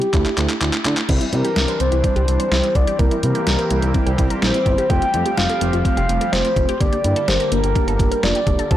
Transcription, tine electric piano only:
0.14 A3 D4 E4
0.38 A3 D4 E4
0.61 A3 D4 E4
0.85 A3 D4 E4
1.09 G3 C4 E4
1.33 G3 C4 E4
1.57 G3 C4 D4
1.80 G3 C4 E4
2.04 G3 C4 E4
2.28 G3 C4 E4
2.52 G3 C4 E4
2.76 G3 C4 E4
3.00 G3 C4 E4
3.23 G3 C4 E4
3.47 G3 C4 G4
3.71 G3 C4 E4
3.95 G3 C4 E4
4.19 G3 C4 E4
4.42 G3 C4 E4
4.66 G3 C4 E4
4.90 A3 C4 F4
5.14 A3 C4 F4
5.37 A3 C4 F4
5.61 A3 C4 F4
5.85 A3 C4 F4
6.09 A3 C4 F4
6.33 A3 C4 F4
6.57 A3 C4 F4
6.80 A#3 D4 G4
7.04 A#3 D4 E4
7.28 A#3 D4 A#4
7.52 A#3 D4 G4
7.75 A#3 D4 G4
8.00 A#3 D4 G4
8.23 A#3 D4 F4
8.47 A#3 D4 G4
8.71 C4 E4 G4

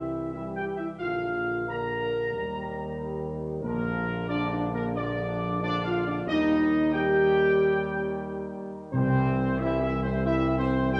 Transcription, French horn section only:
Already playing: E4
0.33 E4
0.58 G4
0.79 E4
0.99 F4
1.68 A#4
3.63 A#3
4.29 D4
4.52 D4
4.73 A#3
4.97 D4
5.62 D4
5.86 F4
6.07 D4
6.30 D#4
6.94 G4
8.92 C4
9.59 E4
9.81 E4
10.03 C4
10.24 E4
10.58 C4
10.92 G4

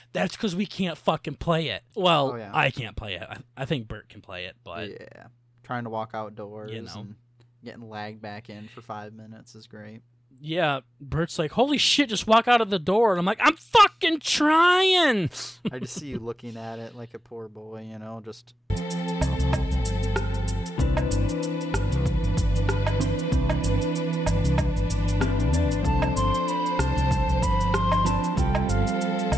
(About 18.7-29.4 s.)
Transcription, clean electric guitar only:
20.78 E3 C4 D4 B4
23.00 E3 C4 D4 C5
23.30 E3 C4 D4 B4
25.20 E3 C4 D4 B4
25.52 E3 C4 D4 D5
25.83 F3 C4 D4 A4
28.05 F3 C4 D4 B4
28.35 G3 C4 F4 A4

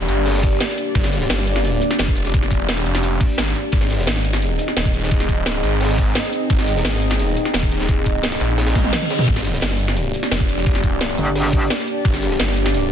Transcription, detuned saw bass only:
0.08 G1
0.95 G1
1.30 G1
1.99 F1
2.59 E1
2.86 F1
3.38 G#1
3.73 G#1
4.07 G#1
4.77 D#1
5.37 D1
5.63 G#1
6.50 G#1
6.85 G#1
7.54 D#1
8.41 A#1
9.27 G1
9.62 G1
10.32 F1
12.05 G1
12.40 G1

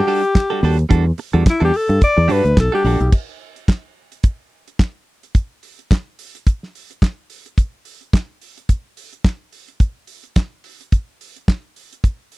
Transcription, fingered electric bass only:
0.63 D#2
0.91 E2
1.34 E2
1.61 E2
1.89 G2
2.17 E2
2.29 G2
2.44 D2
2.57 B1
2.84 A#1
3.00 B1

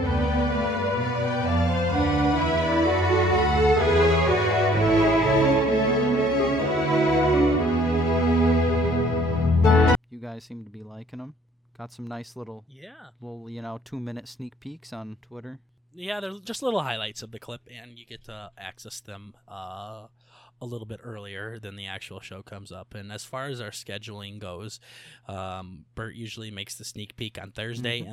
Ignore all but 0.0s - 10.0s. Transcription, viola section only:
0.04 B4
1.46 D5
1.69 C5
1.93 B4
2.85 A4
3.09 A4
3.79 B4
4.04 C#5
4.28 B4
4.75 A4
4.99 G#4
5.22 A4
5.69 A4
6.16 A4
6.39 G#4
6.63 F#4
7.62 G#4
9.65 E3 A3

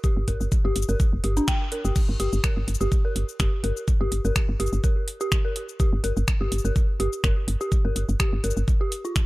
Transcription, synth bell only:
0.04 G4
0.28 A#4
0.65 G4
0.89 A#4
1.24 G4
1.37 D4
1.48 G5
1.72 A#4
1.85 G4
2.20 G4
2.44 A#4
2.81 G4
3.05 A#4
3.40 G4
3.64 A#4
4.01 G4
4.25 A#4
4.60 G4
4.84 A#4
5.21 G4
5.45 A#4
5.80 G4
6.04 A#4
6.41 G4
6.65 A#4
7.00 G4
7.24 A#4
7.61 G4
7.85 A#4
8.20 G4
8.44 A#4
8.81 G4
9.05 F4

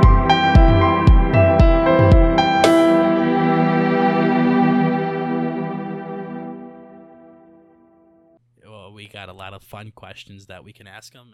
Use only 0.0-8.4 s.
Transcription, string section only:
Already playing: E3 G3 C4 G4
2.64 E3 G3 B3 G4

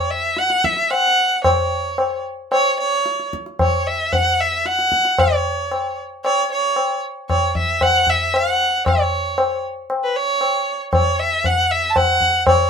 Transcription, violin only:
Already playing: C#5
0.10 E5
0.38 F#5
0.64 E5
0.91 F#5
1.44 C#5
2.52 C#5
2.80 C#5
3.61 C#5
3.87 E5
4.13 F#5
4.40 E5
4.66 F#5
5.19 C#5
6.25 C#5
6.52 C#5
7.29 C#5
7.57 E5
7.82 F#5
8.10 E5
8.36 F#5
8.88 C#5
10.04 B4
10.16 C#5
10.93 C#5
11.20 E5
11.46 F#5
11.71 E5
11.90 A5
11.97 F#5
12.49 C#5

